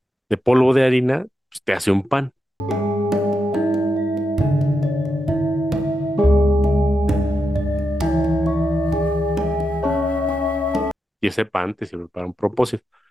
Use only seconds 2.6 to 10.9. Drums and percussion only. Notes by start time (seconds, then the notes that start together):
2.71 kendang high
3.12 kendang slap, kendang high
3.33 kendang slap
3.54 kendang high
3.74 kendang slap
4.17 kendang slap
4.38 kendang low
4.61 kendang slap
4.83 kendang slap
5.05 kendang slap
5.28 kendang slap, kendang low
5.72 kendang high, kendang low
6.64 kendang slap
7.09 kendang slap, kendang high, kendang low
7.56 kendang low
7.79 kendang slap
8.00 kendang low
8.24 kendang slap
8.46 kendang slap
8.92 kendang low
9.37 kendang high
9.60 kendang slap
10.29 kendang slap
10.75 kendang slap, kendang high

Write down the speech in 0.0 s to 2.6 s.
de polvo de harina, pues te hace un pan.